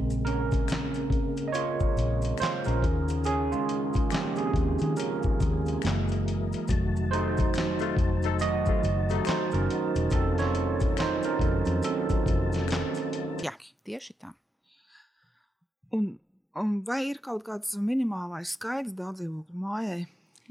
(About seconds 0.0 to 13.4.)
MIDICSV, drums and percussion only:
0, 0, Header, 1, 2, 480
1, 0, Start_track
1, 0, Tempo, 857143
1, 1825, Time_signature, 4, 2, 24, 8
1, 7520, End_track
2, 0, Start_track
2, 0, Title_t, "Drums"
2, 57, Note_on_c, 9, 82, 49
2, 113, Note_off_c, 9, 82, 0
2, 150, Note_on_c, 9, 42, 59
2, 206, Note_off_c, 9, 42, 0
2, 288, Note_on_c, 9, 82, 44
2, 293, Note_on_c, 9, 36, 88
2, 301, Note_on_c, 9, 42, 48
2, 344, Note_off_c, 9, 82, 0
2, 349, Note_off_c, 9, 36, 0
2, 357, Note_off_c, 9, 42, 0
2, 382, Note_on_c, 9, 26, 73
2, 382, Note_on_c, 9, 82, 72
2, 390, Note_on_c, 9, 42, 70
2, 404, Note_on_c, 9, 38, 98
2, 410, Note_on_c, 9, 39, 79
2, 438, Note_off_c, 9, 26, 0
2, 438, Note_off_c, 9, 82, 0
2, 446, Note_off_c, 9, 42, 0
2, 460, Note_off_c, 9, 38, 0
2, 466, Note_off_c, 9, 39, 0
2, 527, Note_on_c, 9, 82, 39
2, 536, Note_on_c, 9, 42, 31
2, 583, Note_off_c, 9, 82, 0
2, 592, Note_off_c, 9, 42, 0
2, 616, Note_on_c, 9, 36, 91
2, 629, Note_on_c, 9, 42, 49
2, 672, Note_off_c, 9, 36, 0
2, 685, Note_off_c, 9, 42, 0
2, 767, Note_on_c, 9, 82, 43
2, 770, Note_on_c, 9, 42, 39
2, 823, Note_off_c, 9, 82, 0
2, 826, Note_off_c, 9, 42, 0
2, 861, Note_on_c, 9, 82, 63
2, 868, Note_on_c, 9, 42, 87
2, 917, Note_off_c, 9, 82, 0
2, 924, Note_off_c, 9, 42, 0
2, 1007, Note_on_c, 9, 82, 43
2, 1011, Note_on_c, 9, 36, 72
2, 1063, Note_off_c, 9, 82, 0
2, 1067, Note_off_c, 9, 36, 0
2, 1104, Note_on_c, 9, 82, 44
2, 1112, Note_on_c, 9, 42, 58
2, 1160, Note_off_c, 9, 82, 0
2, 1168, Note_off_c, 9, 42, 0
2, 1242, Note_on_c, 9, 82, 39
2, 1258, Note_on_c, 9, 42, 49
2, 1298, Note_off_c, 9, 82, 0
2, 1314, Note_off_c, 9, 42, 0
2, 1331, Note_on_c, 9, 26, 60
2, 1331, Note_on_c, 9, 82, 64
2, 1353, Note_on_c, 9, 42, 79
2, 1363, Note_on_c, 9, 38, 97
2, 1368, Note_on_c, 9, 39, 80
2, 1387, Note_off_c, 9, 26, 0
2, 1387, Note_off_c, 9, 82, 0
2, 1409, Note_off_c, 9, 42, 0
2, 1419, Note_off_c, 9, 38, 0
2, 1424, Note_off_c, 9, 39, 0
2, 1480, Note_on_c, 9, 82, 47
2, 1501, Note_on_c, 9, 42, 32
2, 1536, Note_off_c, 9, 82, 0
2, 1557, Note_off_c, 9, 42, 0
2, 1582, Note_on_c, 9, 36, 92
2, 1589, Note_on_c, 9, 42, 59
2, 1638, Note_off_c, 9, 36, 0
2, 1645, Note_off_c, 9, 42, 0
2, 1727, Note_on_c, 9, 82, 49
2, 1736, Note_on_c, 9, 42, 38
2, 1783, Note_off_c, 9, 82, 0
2, 1792, Note_off_c, 9, 42, 0
2, 1814, Note_on_c, 9, 82, 63
2, 1827, Note_on_c, 9, 42, 87
2, 1870, Note_off_c, 9, 82, 0
2, 1883, Note_off_c, 9, 42, 0
2, 1973, Note_on_c, 9, 82, 49
2, 2029, Note_off_c, 9, 82, 0
2, 2067, Note_on_c, 9, 42, 60
2, 2123, Note_off_c, 9, 42, 0
2, 2203, Note_on_c, 9, 82, 46
2, 2213, Note_on_c, 9, 36, 92
2, 2218, Note_on_c, 9, 42, 50
2, 2259, Note_off_c, 9, 82, 0
2, 2269, Note_off_c, 9, 36, 0
2, 2274, Note_off_c, 9, 42, 0
2, 2299, Note_on_c, 9, 26, 66
2, 2299, Note_on_c, 9, 82, 70
2, 2307, Note_on_c, 9, 42, 74
2, 2321, Note_on_c, 9, 38, 112
2, 2327, Note_on_c, 9, 39, 86
2, 2355, Note_off_c, 9, 26, 0
2, 2355, Note_off_c, 9, 82, 0
2, 2363, Note_off_c, 9, 42, 0
2, 2377, Note_off_c, 9, 38, 0
2, 2383, Note_off_c, 9, 39, 0
2, 2441, Note_on_c, 9, 82, 40
2, 2455, Note_on_c, 9, 42, 32
2, 2497, Note_off_c, 9, 82, 0
2, 2511, Note_off_c, 9, 42, 0
2, 2540, Note_on_c, 9, 36, 85
2, 2552, Note_on_c, 9, 42, 52
2, 2596, Note_off_c, 9, 36, 0
2, 2608, Note_off_c, 9, 42, 0
2, 2680, Note_on_c, 9, 82, 42
2, 2697, Note_on_c, 9, 42, 39
2, 2736, Note_off_c, 9, 82, 0
2, 2753, Note_off_c, 9, 42, 0
2, 2780, Note_on_c, 9, 82, 67
2, 2798, Note_on_c, 9, 42, 89
2, 2836, Note_off_c, 9, 82, 0
2, 2854, Note_off_c, 9, 42, 0
2, 2927, Note_on_c, 9, 82, 44
2, 2936, Note_on_c, 9, 36, 73
2, 2983, Note_off_c, 9, 82, 0
2, 2992, Note_off_c, 9, 36, 0
2, 3025, Note_on_c, 9, 82, 47
2, 3026, Note_on_c, 9, 36, 81
2, 3037, Note_on_c, 9, 42, 58
2, 3081, Note_off_c, 9, 82, 0
2, 3082, Note_off_c, 9, 36, 0
2, 3093, Note_off_c, 9, 42, 0
2, 3170, Note_on_c, 9, 82, 38
2, 3182, Note_on_c, 9, 42, 46
2, 3226, Note_off_c, 9, 82, 0
2, 3238, Note_off_c, 9, 42, 0
2, 3258, Note_on_c, 9, 26, 65
2, 3258, Note_on_c, 9, 82, 65
2, 3275, Note_on_c, 9, 42, 70
2, 3285, Note_on_c, 9, 38, 96
2, 3291, Note_on_c, 9, 39, 87
2, 3314, Note_off_c, 9, 26, 0
2, 3314, Note_off_c, 9, 82, 0
2, 3331, Note_off_c, 9, 42, 0
2, 3341, Note_off_c, 9, 38, 0
2, 3347, Note_off_c, 9, 39, 0
2, 3407, Note_on_c, 9, 82, 46
2, 3426, Note_on_c, 9, 42, 33
2, 3463, Note_off_c, 9, 82, 0
2, 3482, Note_off_c, 9, 42, 0
2, 3516, Note_on_c, 9, 42, 62
2, 3572, Note_off_c, 9, 42, 0
2, 3654, Note_on_c, 9, 82, 45
2, 3663, Note_on_c, 9, 42, 37
2, 3710, Note_off_c, 9, 82, 0
2, 3719, Note_off_c, 9, 42, 0
2, 3739, Note_on_c, 9, 82, 67
2, 3747, Note_on_c, 9, 36, 103
2, 3754, Note_on_c, 9, 42, 85
2, 3795, Note_off_c, 9, 82, 0
2, 3803, Note_off_c, 9, 36, 0
2, 3810, Note_off_c, 9, 42, 0
2, 3900, Note_on_c, 9, 82, 55
2, 3956, Note_off_c, 9, 82, 0
2, 3994, Note_on_c, 9, 42, 64
2, 4050, Note_off_c, 9, 42, 0
2, 4128, Note_on_c, 9, 82, 47
2, 4136, Note_on_c, 9, 36, 100
2, 4142, Note_on_c, 9, 42, 46
2, 4184, Note_off_c, 9, 82, 0
2, 4192, Note_off_c, 9, 36, 0
2, 4198, Note_off_c, 9, 42, 0
2, 4222, Note_on_c, 9, 26, 73
2, 4222, Note_on_c, 9, 82, 75
2, 4230, Note_on_c, 9, 42, 68
2, 4244, Note_on_c, 9, 38, 108
2, 4250, Note_on_c, 9, 39, 83
2, 4278, Note_off_c, 9, 26, 0
2, 4278, Note_off_c, 9, 82, 0
2, 4286, Note_off_c, 9, 42, 0
2, 4300, Note_off_c, 9, 38, 0
2, 4306, Note_off_c, 9, 39, 0
2, 4364, Note_on_c, 9, 82, 41
2, 4377, Note_on_c, 9, 42, 36
2, 4420, Note_off_c, 9, 82, 0
2, 4433, Note_off_c, 9, 42, 0
2, 4461, Note_on_c, 9, 36, 95
2, 4471, Note_on_c, 9, 42, 49
2, 4517, Note_off_c, 9, 36, 0
2, 4527, Note_off_c, 9, 42, 0
2, 4606, Note_on_c, 9, 82, 44
2, 4614, Note_on_c, 9, 42, 41
2, 4662, Note_off_c, 9, 82, 0
2, 4670, Note_off_c, 9, 42, 0
2, 4699, Note_on_c, 9, 82, 71
2, 4714, Note_on_c, 9, 42, 88
2, 4755, Note_off_c, 9, 82, 0
2, 4770, Note_off_c, 9, 42, 0
2, 4848, Note_on_c, 9, 82, 45
2, 4856, Note_on_c, 9, 36, 75
2, 4904, Note_off_c, 9, 82, 0
2, 4912, Note_off_c, 9, 36, 0
2, 4946, Note_on_c, 9, 82, 45
2, 4954, Note_on_c, 9, 42, 59
2, 5002, Note_off_c, 9, 82, 0
2, 5010, Note_off_c, 9, 42, 0
2, 5091, Note_on_c, 9, 82, 39
2, 5101, Note_on_c, 9, 42, 47
2, 5147, Note_off_c, 9, 82, 0
2, 5157, Note_off_c, 9, 42, 0
2, 5180, Note_on_c, 9, 26, 62
2, 5180, Note_on_c, 9, 82, 64
2, 5191, Note_on_c, 9, 42, 78
2, 5201, Note_on_c, 9, 38, 105
2, 5206, Note_on_c, 9, 39, 79
2, 5236, Note_off_c, 9, 26, 0
2, 5236, Note_off_c, 9, 82, 0
2, 5247, Note_off_c, 9, 42, 0
2, 5257, Note_off_c, 9, 38, 0
2, 5262, Note_off_c, 9, 39, 0
2, 5327, Note_on_c, 9, 82, 47
2, 5344, Note_on_c, 9, 42, 33
2, 5383, Note_off_c, 9, 82, 0
2, 5400, Note_off_c, 9, 42, 0
2, 5434, Note_on_c, 9, 42, 62
2, 5490, Note_off_c, 9, 42, 0
2, 5575, Note_on_c, 9, 82, 48
2, 5578, Note_on_c, 9, 42, 40
2, 5631, Note_off_c, 9, 82, 0
2, 5634, Note_off_c, 9, 42, 0
2, 5657, Note_on_c, 9, 82, 63
2, 5664, Note_on_c, 9, 36, 98
2, 5668, Note_on_c, 9, 42, 88
2, 5713, Note_off_c, 9, 82, 0
2, 5720, Note_off_c, 9, 36, 0
2, 5724, Note_off_c, 9, 42, 0
2, 5813, Note_on_c, 9, 42, 33
2, 5818, Note_on_c, 9, 82, 52
2, 5825, Note_on_c, 9, 38, 33
2, 5869, Note_off_c, 9, 42, 0
2, 5874, Note_off_c, 9, 82, 0
2, 5881, Note_off_c, 9, 38, 0
2, 5906, Note_on_c, 9, 42, 60
2, 5962, Note_off_c, 9, 42, 0
2, 6048, Note_on_c, 9, 82, 49
2, 6055, Note_on_c, 9, 36, 100
2, 6057, Note_on_c, 9, 42, 48
2, 6104, Note_off_c, 9, 82, 0
2, 6111, Note_off_c, 9, 36, 0
2, 6113, Note_off_c, 9, 42, 0
2, 6143, Note_on_c, 9, 26, 69
2, 6143, Note_on_c, 9, 82, 67
2, 6147, Note_on_c, 9, 42, 75
2, 6161, Note_on_c, 9, 38, 105
2, 6166, Note_on_c, 9, 39, 83
2, 6199, Note_off_c, 9, 26, 0
2, 6199, Note_off_c, 9, 82, 0
2, 6203, Note_off_c, 9, 42, 0
2, 6217, Note_off_c, 9, 38, 0
2, 6222, Note_off_c, 9, 39, 0
2, 6287, Note_on_c, 9, 82, 40
2, 6296, Note_on_c, 9, 42, 36
2, 6343, Note_off_c, 9, 82, 0
2, 6352, Note_off_c, 9, 42, 0
2, 6381, Note_on_c, 9, 36, 96
2, 6392, Note_on_c, 9, 42, 52
2, 6437, Note_off_c, 9, 36, 0
2, 6448, Note_off_c, 9, 42, 0
2, 6525, Note_on_c, 9, 82, 47
2, 6535, Note_on_c, 9, 42, 42
2, 6581, Note_off_c, 9, 82, 0
2, 6591, Note_off_c, 9, 42, 0
2, 6622, Note_on_c, 9, 82, 72
2, 6633, Note_on_c, 9, 42, 94
2, 6678, Note_off_c, 9, 82, 0
2, 6689, Note_off_c, 9, 42, 0
2, 6772, Note_on_c, 9, 82, 40
2, 6776, Note_on_c, 9, 36, 69
2, 6779, Note_on_c, 9, 42, 31
2, 6828, Note_off_c, 9, 82, 0
2, 6832, Note_off_c, 9, 36, 0
2, 6835, Note_off_c, 9, 42, 0
2, 6866, Note_on_c, 9, 36, 84
2, 6870, Note_on_c, 9, 82, 44
2, 6877, Note_on_c, 9, 42, 64
2, 6922, Note_off_c, 9, 36, 0
2, 6926, Note_off_c, 9, 82, 0
2, 6933, Note_off_c, 9, 42, 0
2, 7012, Note_on_c, 9, 82, 42
2, 7024, Note_on_c, 9, 42, 49
2, 7033, Note_on_c, 9, 38, 35
2, 7068, Note_off_c, 9, 82, 0
2, 7080, Note_off_c, 9, 42, 0
2, 7089, Note_off_c, 9, 38, 0
2, 7101, Note_on_c, 9, 26, 66
2, 7101, Note_on_c, 9, 82, 66
2, 7115, Note_on_c, 9, 42, 74
2, 7125, Note_on_c, 9, 38, 98
2, 7130, Note_on_c, 9, 39, 83
2, 7157, Note_off_c, 9, 26, 0
2, 7157, Note_off_c, 9, 82, 0
2, 7171, Note_off_c, 9, 42, 0
2, 7181, Note_off_c, 9, 38, 0
2, 7186, Note_off_c, 9, 39, 0
2, 7249, Note_on_c, 9, 82, 44
2, 7265, Note_on_c, 9, 42, 33
2, 7305, Note_off_c, 9, 82, 0
2, 7321, Note_off_c, 9, 42, 0
2, 7353, Note_on_c, 9, 42, 59
2, 7409, Note_off_c, 9, 42, 0
2, 7495, Note_on_c, 9, 82, 49
2, 7499, Note_on_c, 9, 42, 40
2, 7520, Note_off_c, 9, 42, 0
2, 7520, Note_off_c, 9, 82, 0
2, 7520, End_track
0, 0, End_of_file